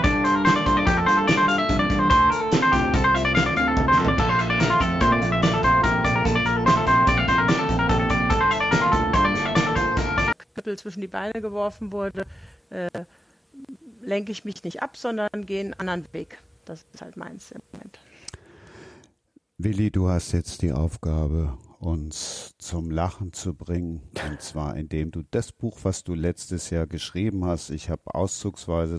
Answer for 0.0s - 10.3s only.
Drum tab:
CC |------------------------------|------------------------------|x-----------------------------|------------------------------|
HH |x--x--x--x--x--x--x--x--x--x--|x--x--x--x--x--x--x--x--------|---x--x--x--x--x--x--x--x--x--|x--x--x--x--x--x--x--x--x--x--|
SD |------o-----------o-----------|------o--o--------o-------o---|------o-----------o-----------|------o--o--------o-----------|
T1 |------------------------------|------------------------o-----|------------------------------|------------------------------|
FT |------------------------------|----------------------------o-|------------------------------|------------------------------|
BD |o--------o--o-----------o--o--|o--------o--o-----------o-----|o--------o--o--------o--o--o--|o--------o--o--o-----o--o--o--|

CC |------------------------------|
HH |x--x--x--x--x--x--x--x--x--x--|
SD |------o--------o--o-----o--o--|
T1 |------------------------------|
FT |------------------------------|
BD |o--------o--o--------o--o--o--|